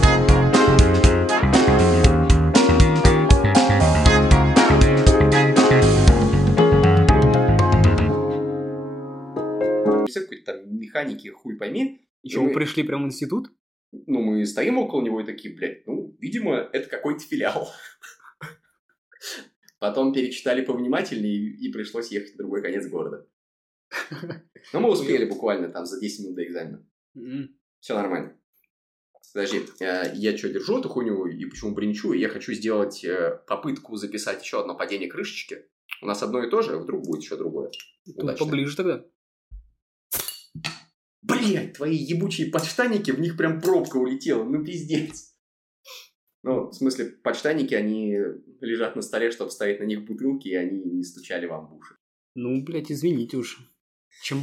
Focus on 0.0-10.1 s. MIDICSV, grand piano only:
0, 0, Header, 1, 2, 480
1, 0, Start_track
1, 0, Key_signature, -5, "major"
1, 0, Tempo, 504202
1, 32, Time_signature, 4, 2, 24, 8
1, 9583, End_track
2, 0, Start_track
2, 0, Title_t, "Grand piano"
2, 0, Program_c, 0, 0
2, 0, Control_c, 0, 64, 127
2, 23, Note_on_c, 0, 60, 80
2, 26, Note_on_c, 0, 63, 76
2, 29, Note_on_c, 0, 65, 74
2, 35, Note_on_c, 0, 68, 90
2, 43, Control_c, 0, 64, 0
2, 188, Control_c, 0, 64, 127
2, 477, Note_off_c, 0, 60, 0
2, 478, Note_off_c, 0, 63, 0
2, 480, Note_off_c, 0, 65, 0
2, 483, Note_off_c, 0, 68, 0
2, 502, Note_on_c, 0, 60, 98
2, 508, Note_on_c, 0, 63, 88
2, 510, Note_on_c, 0, 65, 87
2, 514, Note_on_c, 0, 67, 89
2, 569, Note_on_c, 0, 68, 103
2, 574, Note_off_c, 0, 67, 0
2, 956, Note_off_c, 0, 60, 0
2, 959, Note_off_c, 0, 63, 0
2, 960, Note_off_c, 0, 65, 0
2, 975, Note_off_c, 0, 68, 0
2, 979, Note_on_c, 0, 60, 83
2, 982, Note_on_c, 0, 63, 75
2, 987, Note_on_c, 0, 65, 76
2, 989, Note_on_c, 0, 68, 92
2, 1434, Note_off_c, 0, 60, 0
2, 1435, Note_off_c, 0, 63, 0
2, 1438, Note_off_c, 0, 65, 0
2, 1439, Note_off_c, 0, 68, 0
2, 1453, Note_on_c, 0, 60, 99
2, 1455, Note_on_c, 0, 63, 89
2, 1461, Note_on_c, 0, 65, 91
2, 1467, Note_on_c, 0, 66, 84
2, 1523, Note_on_c, 0, 68, 103
2, 1530, Note_off_c, 0, 66, 0
2, 1910, Note_off_c, 0, 60, 0
2, 1911, Note_off_c, 0, 63, 0
2, 1914, Note_off_c, 0, 65, 0
2, 1930, Note_on_c, 0, 58, 71
2, 1935, Note_on_c, 0, 61, 76
2, 1938, Note_on_c, 0, 65, 78
2, 1942, Note_on_c, 0, 67, 83
2, 1945, Note_off_c, 0, 68, 0
2, 1961, Control_c, 0, 64, 0
2, 2096, Control_c, 0, 64, 127
2, 2388, Note_off_c, 0, 58, 0
2, 2391, Note_off_c, 0, 61, 0
2, 2392, Note_off_c, 0, 65, 0
2, 2394, Note_off_c, 0, 67, 0
2, 2415, Note_on_c, 0, 58, 92
2, 2419, Note_on_c, 0, 61, 93
2, 2424, Note_on_c, 0, 65, 90
2, 2430, Note_on_c, 0, 70, 111
2, 2870, Note_off_c, 0, 58, 0
2, 2872, Note_off_c, 0, 61, 0
2, 2875, Note_off_c, 0, 65, 0
2, 2878, Note_off_c, 0, 70, 0
2, 2892, Note_on_c, 0, 58, 97
2, 2893, Note_on_c, 0, 61, 90
2, 2897, Note_on_c, 0, 65, 86
2, 2900, Note_on_c, 0, 67, 104
2, 3126, Note_off_c, 0, 67, 0
2, 3134, Note_on_c, 0, 73, 70
2, 3134, Note_on_c, 0, 80, 77
2, 3140, Note_on_c, 0, 67, 58
2, 3348, Note_off_c, 0, 58, 0
2, 3349, Note_off_c, 0, 61, 0
2, 3351, Note_off_c, 0, 65, 0
2, 3362, Note_off_c, 0, 80, 0
2, 3367, Note_off_c, 0, 73, 0
2, 3370, Note_off_c, 0, 67, 0
2, 3377, Note_on_c, 0, 79, 79
2, 3378, Note_on_c, 0, 77, 79
2, 3382, Note_on_c, 0, 72, 67
2, 3603, Note_off_c, 0, 79, 0
2, 3609, Note_off_c, 0, 77, 0
2, 3611, Note_off_c, 0, 72, 0
2, 3618, Note_on_c, 0, 75, 71
2, 3619, Note_on_c, 0, 79, 64
2, 3624, Note_on_c, 0, 73, 57
2, 3844, Note_off_c, 0, 75, 0
2, 3861, Note_on_c, 0, 60, 85
2, 3862, Note_on_c, 0, 63, 77
2, 3868, Note_on_c, 0, 65, 82
2, 3869, Note_on_c, 0, 68, 85
2, 3878, Control_c, 0, 64, 0
2, 4040, Control_c, 0, 64, 127
2, 4077, Note_off_c, 0, 79, 0
2, 4080, Note_off_c, 0, 73, 0
2, 4312, Note_off_c, 0, 60, 0
2, 4313, Note_off_c, 0, 63, 0
2, 4316, Note_off_c, 0, 65, 0
2, 4316, Note_off_c, 0, 68, 0
2, 4343, Note_on_c, 0, 60, 98
2, 4344, Note_on_c, 0, 63, 87
2, 4349, Note_on_c, 0, 65, 97
2, 4355, Note_on_c, 0, 68, 106
2, 4793, Note_off_c, 0, 60, 0
2, 4794, Note_off_c, 0, 63, 0
2, 4796, Note_off_c, 0, 65, 0
2, 4799, Note_off_c, 0, 68, 0
2, 4820, Note_on_c, 0, 60, 83
2, 4820, Note_on_c, 0, 63, 72
2, 4827, Note_on_c, 0, 65, 77
2, 4830, Note_on_c, 0, 67, 73
2, 4888, Note_off_c, 0, 67, 0
2, 4890, Note_on_c, 0, 68, 87
2, 5271, Note_off_c, 0, 63, 0
2, 5272, Note_off_c, 0, 60, 0
2, 5275, Note_off_c, 0, 65, 0
2, 5292, Note_on_c, 0, 60, 97
2, 5299, Note_on_c, 0, 63, 91
2, 5303, Note_on_c, 0, 65, 88
2, 5306, Note_off_c, 0, 68, 0
2, 5308, Note_on_c, 0, 66, 87
2, 5360, Note_on_c, 0, 68, 110
2, 5367, Note_off_c, 0, 66, 0
2, 5748, Note_off_c, 0, 60, 0
2, 5751, Note_off_c, 0, 63, 0
2, 5753, Note_off_c, 0, 65, 0
2, 5781, Note_off_c, 0, 68, 0
2, 5782, Note_on_c, 0, 58, 80
2, 5784, Note_on_c, 0, 61, 76
2, 5790, Note_on_c, 0, 65, 68
2, 5795, Note_on_c, 0, 68, 82
2, 5796, Control_c, 0, 64, 0
2, 5950, Control_c, 0, 64, 127
2, 6233, Note_off_c, 0, 58, 0
2, 6234, Note_off_c, 0, 61, 0
2, 6237, Note_off_c, 0, 65, 0
2, 6239, Note_off_c, 0, 68, 0
2, 6254, Note_on_c, 0, 58, 102
2, 6258, Note_on_c, 0, 61, 89
2, 6261, Note_on_c, 0, 65, 87
2, 6267, Note_on_c, 0, 68, 111
2, 6501, Note_on_c, 0, 78, 68
2, 6709, Note_off_c, 0, 58, 0
2, 6711, Note_off_c, 0, 61, 0
2, 6712, Note_off_c, 0, 65, 0
2, 6715, Note_off_c, 0, 68, 0
2, 6725, Note_off_c, 0, 78, 0
2, 6743, Note_on_c, 0, 60, 84
2, 6748, Note_on_c, 0, 63, 88
2, 6748, Note_on_c, 0, 80, 80
2, 6751, Note_on_c, 0, 65, 80
2, 6755, Control_c, 0, 64, 0
2, 6755, Note_on_c, 0, 67, 75
2, 6808, Note_on_c, 0, 68, 96
2, 6811, Note_off_c, 0, 67, 0
2, 6925, Control_c, 0, 64, 127
2, 6969, Note_off_c, 0, 80, 0
2, 6986, Note_off_c, 0, 63, 0
2, 6987, Note_off_c, 0, 65, 0
2, 6992, Note_on_c, 0, 77, 65
2, 6996, Note_on_c, 0, 72, 56
2, 7016, Note_off_c, 0, 68, 0
2, 7194, Note_off_c, 0, 60, 0
2, 7211, Note_off_c, 0, 72, 0
2, 7216, Note_off_c, 0, 77, 0
2, 7224, Note_on_c, 0, 84, 73
2, 7226, Note_on_c, 0, 72, 68
2, 7228, Note_on_c, 0, 65, 63
2, 7453, Note_off_c, 0, 72, 0
2, 7455, Note_off_c, 0, 65, 0
2, 7467, Note_on_c, 0, 68, 59
2, 7472, Note_on_c, 0, 63, 56
2, 7671, Note_off_c, 0, 84, 0
2, 7691, Note_off_c, 0, 63, 0
2, 7692, Note_on_c, 0, 49, 57
2, 7700, Note_off_c, 0, 68, 0
2, 7700, Note_on_c, 0, 60, 54
2, 7705, Note_on_c, 0, 63, 52
2, 7709, Note_on_c, 0, 65, 51
2, 7714, Note_on_c, 0, 68, 64
2, 7717, Control_c, 0, 64, 0
2, 7882, Control_c, 0, 64, 127
2, 8886, Note_off_c, 0, 63, 0
2, 8888, Note_off_c, 0, 65, 0
2, 8891, Note_off_c, 0, 68, 0
2, 8912, Note_on_c, 0, 68, 57
2, 8915, Note_on_c, 0, 63, 52
2, 9140, Note_off_c, 0, 68, 0
2, 9142, Note_off_c, 0, 63, 0
2, 9146, Note_on_c, 0, 72, 63
2, 9151, Note_on_c, 0, 65, 48
2, 9352, Note_off_c, 0, 49, 0
2, 9356, Note_off_c, 0, 60, 0
2, 9377, Note_on_c, 0, 56, 54
2, 9385, Note_on_c, 0, 61, 52
2, 9391, Note_on_c, 0, 63, 52
2, 9397, Note_on_c, 0, 66, 50
2, 9403, Note_on_c, 0, 68, 52
2, 9405, Control_c, 0, 64, 0
2, 9457, Note_on_c, 0, 70, 61
2, 9460, Note_off_c, 0, 68, 0
2, 9560, Control_c, 0, 64, 127
2, 9583, Note_off_c, 0, 56, 0
2, 9583, Note_off_c, 0, 61, 0
2, 9583, Note_off_c, 0, 63, 0
2, 9583, Note_off_c, 0, 65, 0
2, 9583, Note_off_c, 0, 66, 0
2, 9583, Note_off_c, 0, 70, 0
2, 9583, Note_off_c, 0, 72, 0
2, 9583, End_track
0, 0, End_of_file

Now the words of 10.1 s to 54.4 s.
все какой-то там механики, хуй пойми. И что, мы пришли прямо в институт? Ну, мы стоим около него и такие, блядь, ну, видимо, это какой-то филиал. Потом перечитали повнимательнее, и пришлось ехать в другой конец города. Но мы успели буквально там за 10 минут до экзамена. Все нормально. Подожди, э, я что, держу эту хуйню и почему бренчу? И я хочу сделать э, попытку записать еще одно падение крышечки. У нас одно и то же, а вдруг будет еще другое. Тут Удачно. поближе тогда. Блять, твои ебучие подштанники, в них прям пробка улетела, ну пиздец. Ну, в смысле, подштанники, они лежат на столе, чтобы ставить на них бутылки, и они не стучали вам в уши. Ну, блядь, извините уж. Чем